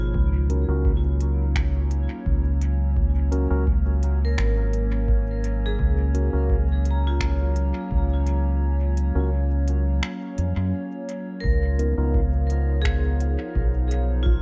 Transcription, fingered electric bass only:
0.00 0.11 G#1 medium
0.15 0.65 C#2 loud
0.69 2.06 C#2 medium
2.26 3.47 C#2 medium
3.51 4.35 C#2 medium
4.38 5.76 G#1 medium
5.79 6.29 C#2 loud
6.33 7.71 C#2 medium
7.91 9.12 C#2 medium
9.15 10.00 C#2 medium
10.38 10.55 F2 medium
10.57 10.71 F#2 loud
11.44 11.94 C#2 loud
11.98 13.35 C#2 medium
13.56 14.42 B1 medium

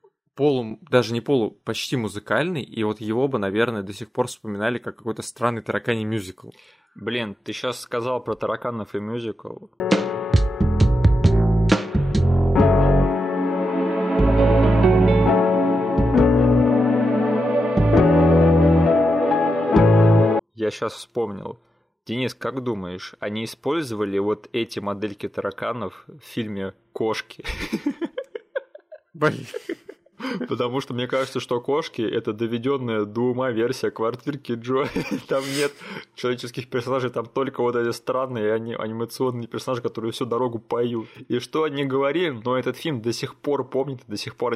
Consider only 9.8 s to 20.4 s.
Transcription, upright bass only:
10.60 10.78 E1 medium
10.81 11.21 B1 medium
11.24 11.65 A1 medium
11.94 12.12 F#1 medium
12.15 12.55 F1 medium
12.60 13.00 F#1 loud
14.19 15.24 A1 medium
15.98 16.15 A#1 medium
16.17 16.58 B1 medium
17.77 17.95 A1 medium
17.97 18.82 E2 loud
19.76 20.16 A1 loud

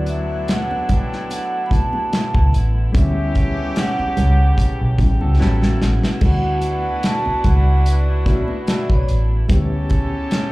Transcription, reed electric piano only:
0.00 0.94 F#3 medium
0.00 0.94 A3 medium
0.00 0.94 B3 medium
0.00 0.98 E4 medium
1.69 2.67 F#3 medium
1.69 2.67 A3 medium
1.69 2.68 B3 medium
1.69 2.68 E4 medium
2.92 4.21 G3 medium
2.92 4.21 B3 medium
2.92 4.22 C#4 medium
2.92 3.01 D4 medium
3.00 4.25 E4 medium
4.97 5.37 G3 medium
4.97 5.37 B3 medium
4.97 5.38 C#4 medium
4.97 5.40 E4 medium
5.38 6.07 F#3 medium
5.38 6.06 G3 medium
5.38 6.06 B3 medium
5.38 6.07 C#4 medium
6.21 7.49 A3 medium
6.21 7.49 B3 medium
6.21 7.50 E4 medium
6.21 7.50 F#4 medium
8.25 9.22 A3 medium
8.25 9.23 B3 medium
8.25 9.23 E4 medium
8.25 9.23 F#4 medium
9.49 10.52 B3 medium
9.49 10.52 C#4 medium
9.49 10.52 E4 medium
9.49 10.52 G4 loud

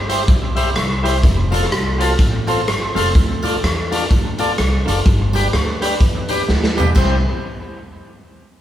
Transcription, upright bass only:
0.00 0.21 G1 medium
0.28 0.69 B1 loud
0.76 1.25 C2 loud
1.24 1.64 F1 loud
1.71 2.11 C2 loud
2.19 2.67 A1 medium
2.67 2.91 G1 medium
2.95 3.12 F1 medium
3.15 3.55 D2 loud
3.63 4.03 E2 medium
4.11 4.51 D2 medium
4.59 4.83 C2 medium
4.88 5.03 F#1 loud
5.06 5.46 G1 loud
5.53 5.94 D2 loud
6.00 6.41 E2 medium
6.49 6.89 D2 medium
6.96 7.22 C2 loud

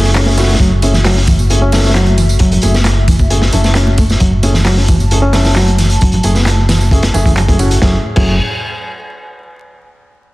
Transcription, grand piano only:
0.26 0.36 A3 medium
0.26 0.36 C#4 medium
0.26 0.36 E4 medium
0.26 0.36 G#4 medium
0.37 0.53 A3 medium
0.37 0.53 C#4 medium
0.37 0.53 E4 medium
0.37 0.53 F#4 loud
0.82 0.92 A3 medium
0.82 0.92 C#4 medium
0.82 0.92 E4 medium
0.82 0.92 G#4 medium
1.50 1.60 A3 medium
1.50 1.60 C#4 medium
1.50 1.60 E4 medium
1.50 1.60 G#4 medium
1.73 1.88 A3 medium
1.73 1.88 C#4 medium
1.73 1.88 E4 medium
1.73 1.88 A4 loud
2.63 2.73 A3 medium
2.63 2.73 C#4 medium
2.63 2.73 E4 medium
2.63 2.73 G#4 medium
3.30 3.40 A3 medium
3.30 3.40 C#4 medium
3.30 3.40 E4 medium
3.30 3.40 G#4 medium
3.53 3.69 A3 medium
3.53 3.69 C#4 medium
3.53 3.69 E4 medium
3.53 3.69 A4 loud
4.43 4.53 A3 medium
4.43 4.53 C#4 medium
4.43 4.53 E4 medium
4.43 4.53 G#4 medium
5.11 5.21 A3 medium
5.11 5.21 C#4 medium
5.11 5.21 E4 medium
5.11 5.21 G#4 medium
5.34 5.49 A3 medium
5.34 5.49 C#4 medium
5.34 5.49 E4 medium
5.34 5.49 A4 loud
6.24 6.34 A3 medium
6.24 6.34 C#4 medium
6.24 6.34 E4 medium
6.24 6.34 G#4 loud
6.92 7.02 A3 medium
6.92 7.01 C#4 medium
6.92 7.02 E4 medium
6.92 7.02 G#4 medium
7.14 7.30 A3 loud
7.14 7.30 C#4 medium
7.14 7.30 E4 loud
7.14 7.30 G#4 loud
7.48 7.58 A3 medium
7.48 7.58 C#4 medium
7.48 7.58 E4 medium
7.48 7.58 G#4 loud
7.59 7.75 A3 medium
7.59 7.75 C#4 medium
7.59 7.75 E4 medium
7.59 7.75 F#4 loud
7.82 7.95 A3 medium
7.82 7.95 C#4 medium
7.82 7.95 E4 medium
7.82 7.95 G#4 medium
8.16 8.33 A3 medium
8.16 8.33 C#4 medium
8.16 8.33 E4 medium
8.16 8.33 G#4 medium

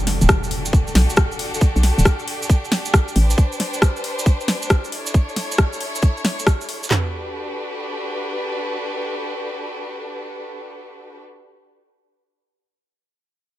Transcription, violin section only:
0.00 6.87 D4 medium
0.00 3.12 F#4 medium
0.00 4.88 G4 medium
0.00 3.13 A4 medium
3.16 4.90 B4 medium
3.16 4.90 C5 medium
4.92 6.89 E4 medium
4.92 6.89 A4 medium
4.92 6.89 C#5 medium
6.91 11.20 D4 medium
6.91 11.20 F#4 medium
6.91 11.20 G4 medium
6.91 11.20 A4 medium
6.91 11.20 B4 medium

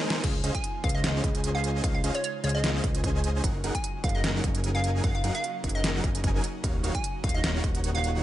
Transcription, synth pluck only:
0.55 0.71 G#5 loud
0.84 0.92 F5 medium
0.95 1.00 D#5 loud
1.04 1.11 D#5 medium
1.55 1.71 F5 medium
1.83 1.91 F5 medium
1.94 2.00 F5 medium
2.15 2.21 C#5 medium
2.24 2.31 C#5 medium
2.44 2.53 C#5 loud
2.55 2.95 D#5 loud
3.75 3.91 G#5 medium
4.04 4.12 F5 loud
4.15 4.21 D#5 medium
4.24 4.31 D#5 medium
4.75 4.91 F5 loud
5.04 5.12 F5 medium
5.15 5.31 F5 medium
5.35 5.51 F5 loud
5.75 6.15 D#5 medium
6.95 7.11 G#5 medium
7.24 7.32 F5 medium
7.34 7.40 D#5 medium
7.44 7.51 D#5 medium
7.95 8.11 F5 medium

